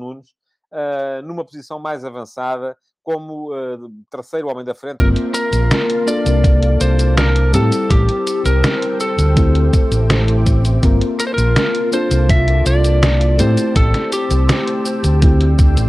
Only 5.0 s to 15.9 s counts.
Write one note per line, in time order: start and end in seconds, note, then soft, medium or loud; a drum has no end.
5.00 5.12 G1 loud
5.00 6.00 A#3 medium
5.00 7.52 A#3 medium
5.00 6.00 C4 medium
5.00 6.01 F4 medium
5.00 6.01 A#4 medium
5.00 7.52 F5 medium
5.00 9.33 A5 medium
5.00 6.07 C6 medium
5.16 closed hi-hat soft
5.34 6.10 A#4 loud
5.34 closed hi-hat medium
5.34 cabasa medium
5.53 5.67 A#1 medium
5.53 closed hi-hat soft
5.53 cabasa soft
5.71 snare loud
5.71 closed hi-hat medium
5.71 cabasa soft
5.90 closed hi-hat soft
6.06 7.46 A#3 medium
6.06 7.46 D4 medium
6.06 7.47 F4 medium
6.06 7.47 A4 medium
6.06 6.83 D5 loud
6.06 7.53 D6 medium
6.06 cabasa medium
6.26 6.75 C2 medium
6.26 closed hi-hat soft
6.26 cabasa soft
6.44 kick loud
6.44 closed hi-hat medium
6.44 cabasa soft
6.63 closed hi-hat soft
6.81 7.55 C2 medium
6.81 7.15 C5 medium
6.81 closed hi-hat medium
6.81 cabasa medium
6.99 closed hi-hat soft
6.99 cabasa soft
7.17 7.54 A#4 loud
7.17 snare loud
7.17 closed hi-hat medium
7.17 cabasa soft
7.36 closed hi-hat soft
7.52 7.68 A2 loud
7.52 9.29 G3 medium
7.52 9.29 C4 medium
7.52 9.30 E4 medium
7.52 9.30 G4 loud
7.52 7.92 A4 medium
7.52 10.80 C5 medium
7.52 10.80 G5 medium
7.52 9.35 E6 medium
7.52 closed hi-hat medium
7.52 cabasa medium
7.72 closed hi-hat soft
7.72 cabasa soft
7.90 8.05 A1 loud
7.90 8.42 G4 loud
7.90 kick loud
7.90 closed hi-hat medium
7.90 cabasa soft
8.09 closed hi-hat soft
8.27 closed hi-hat medium
8.27 cabasa medium
8.45 8.60 C2 medium
8.45 9.00 A#4 loud
8.45 closed hi-hat soft
8.45 cabasa soft
8.64 snare loud
8.64 closed hi-hat medium
8.64 cabasa soft
8.82 closed hi-hat soft
9.00 10.43 A4 medium
9.00 cabasa medium
9.18 9.67 D2 medium
9.18 closed hi-hat soft
9.18 cabasa soft
9.35 10.75 A3 medium
9.35 10.76 C4 medium
9.35 10.76 E4 medium
9.35 10.77 G4 medium
9.35 10.82 E5 medium
9.35 10.82 D6 medium
9.35 kick loud
9.35 closed hi-hat medium
9.35 cabasa soft
9.55 closed hi-hat soft
9.73 kick loud
9.73 closed hi-hat medium
9.73 cabasa medium
9.91 10.77 A1 medium
9.91 closed hi-hat soft
9.91 cabasa soft
10.10 snare loud
10.10 closed hi-hat medium
10.10 cabasa soft
10.28 closed hi-hat soft
10.47 kick medium
10.47 closed hi-hat medium
10.47 cabasa medium
10.65 closed hi-hat soft
10.65 cabasa soft
10.82 10.98 G1 loud
10.82 11.85 A#3 medium
10.82 13.37 A#3 medium
10.82 11.86 C4 medium
10.82 13.37 F4 medium
10.82 11.86 F4 medium
10.82 11.87 A#4 medium
10.82 15.18 A5 medium
10.82 11.92 C6 medium
10.82 kick loud
10.82 closed hi-hat medium
10.82 cabasa soft
11.01 closed hi-hat soft
11.20 11.26 A#4 loud
11.20 closed hi-hat medium
11.20 cabasa medium
11.27 11.34 C5 medium
11.34 11.52 A#1 medium
11.34 11.89 A#4 loud
11.38 closed hi-hat soft
11.38 cabasa soft
11.56 snare loud
11.56 closed hi-hat medium
11.56 cabasa soft
11.75 closed hi-hat soft
11.91 13.31 A#3 medium
11.91 13.32 D4 medium
11.91 13.32 F4 medium
11.91 13.33 A4 medium
11.91 12.31 C5 loud
11.91 13.38 D6 medium
11.91 cabasa medium
12.11 12.60 C2 medium
12.11 closed hi-hat soft
12.11 cabasa soft
12.29 12.67 E5 loud
12.29 kick loud
12.29 closed hi-hat medium
12.29 cabasa soft
12.48 closed hi-hat soft
12.66 13.41 C2 medium
12.66 13.42 D5 loud
12.66 closed hi-hat medium
12.66 cabasa medium
12.84 closed hi-hat soft
12.84 cabasa soft
13.03 snare loud
13.03 closed hi-hat medium
13.03 cabasa soft
13.21 closed hi-hat soft
13.38 13.54 A2 loud
13.38 15.14 A3 medium
13.38 15.15 C4 medium
13.38 15.15 E4 medium
13.38 15.16 G4 loud
13.38 13.74 C5 medium
13.38 15.21 C5 medium
13.38 15.89 G5 medium
13.38 15.21 E6 medium
13.38 closed hi-hat medium
13.38 cabasa medium
13.57 closed hi-hat soft
13.57 cabasa soft
13.76 13.90 A1 loud
13.76 14.10 A4 loud
13.76 kick loud
13.76 closed hi-hat loud
13.76 cabasa soft
13.94 snare soft
13.94 closed hi-hat soft
14.12 15.19 G4 medium
14.12 closed hi-hat medium
14.12 cabasa medium
14.31 14.45 C2 loud
14.31 closed hi-hat soft
14.31 cabasa soft
14.49 snare loud
14.49 closed hi-hat loud
14.49 cabasa soft
14.67 closed hi-hat soft
14.85 cabasa medium
15.04 15.53 D2 medium
15.04 closed hi-hat soft
15.04 cabasa soft
15.21 15.89 A3 medium
15.21 15.89 C4 medium
15.21 15.89 E4 medium
15.21 15.89 G4 medium
15.21 15.89 D5 medium
15.21 15.89 C6 medium
15.21 15.89 E6 medium
15.21 kick loud
15.21 closed hi-hat medium
15.21 cabasa soft
15.40 closed hi-hat soft
15.59 15.77 D2 medium
15.59 kick loud
15.59 closed hi-hat medium
15.59 cabasa medium
15.77 15.89 A1 medium
15.77 closed hi-hat soft
15.77 cabasa soft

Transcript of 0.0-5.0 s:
Nunes, numa posição mais avançada, como terceiro homem da frente,